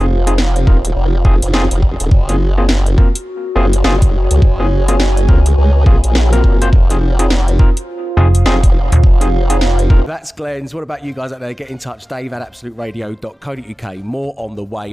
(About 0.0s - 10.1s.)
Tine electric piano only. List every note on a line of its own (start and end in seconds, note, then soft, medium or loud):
0.27 0.33 C4 medium
0.27 0.33 D#4 medium
0.27 0.33 F4 medium
0.27 0.33 G#4 medium
0.67 0.77 C4 medium
0.67 0.77 D#4 medium
0.67 0.77 F4 medium
0.67 0.77 A#4 medium
1.25 1.34 C4 medium
1.25 1.34 D#4 medium
1.25 1.34 F4 medium
1.25 1.34 G#4 loud
1.54 1.63 C4 loud
1.54 1.63 D#4 medium
1.54 1.63 F4 medium
1.54 1.63 G#4 loud
2.29 2.35 A#3 medium
2.29 2.35 C4 medium
2.29 2.35 F4 medium
2.29 2.35 G#4 medium
2.58 2.64 A#3 medium
2.58 2.64 C4 medium
2.58 2.64 F4 medium
2.58 2.64 G#4 medium
2.98 3.07 A#3 medium
2.98 3.07 C4 medium
2.98 3.07 F4 medium
2.98 3.07 A#4 medium
3.56 3.65 A#3 medium
3.56 3.65 C4 medium
3.56 3.65 F4 medium
3.56 3.65 G#4 loud
3.84 3.94 A#3 loud
3.84 3.94 C4 medium
3.84 3.94 F4 medium
3.84 3.94 G#4 loud
4.60 4.66 A#3 medium
4.60 4.66 C4 medium
4.60 4.66 F4 medium
4.60 4.66 G#4 medium
4.89 4.95 A#3 medium
4.89 4.95 C4 medium
4.89 4.95 F4 medium
4.89 4.95 G#4 medium
5.29 5.38 A#3 medium
5.29 5.38 C4 medium
5.29 5.38 F4 medium
5.29 5.38 A#4 medium
5.86 5.96 A#3 medium
5.86 5.96 C4 medium
5.86 5.96 F4 medium
5.86 5.96 G#4 medium
6.33 6.57 A#3 medium
6.33 6.57 C4 medium
6.33 6.57 F4 medium
6.33 6.57 A#4 medium
6.62 6.68 A#3 medium
6.62 6.68 C4 medium
6.62 6.68 F4 medium
6.62 6.68 C5 medium
6.91 6.97 C4 medium
6.91 6.97 D#4 medium
6.91 6.97 F4 medium
6.91 6.97 G#4 medium
7.19 7.25 C4 medium
7.19 7.25 D#4 medium
7.19 7.25 F4 medium
7.19 7.25 G#4 medium
7.60 7.69 C4 medium
7.60 7.69 D#4 medium
7.60 7.69 F4 medium
7.60 7.69 A#4 medium
8.17 8.26 C4 medium
8.17 8.27 D#4 medium
8.17 8.27 F4 medium
8.17 8.26 G#4 loud
8.46 8.55 C4 loud
8.46 8.55 D#4 medium
8.46 8.55 F4 medium
8.46 8.55 G#4 loud
9.21 9.27 C4 medium
9.21 9.27 D#4 medium
9.21 9.27 F4 medium
9.21 9.27 G#4 medium
9.50 9.56 C4 medium
9.50 9.56 D#4 medium
9.50 9.56 F4 medium
9.50 9.56 G#4 medium
9.90 10.00 C4 medium
9.90 10.00 D#4 medium
9.90 10.00 F4 medium
9.90 10.00 A#4 medium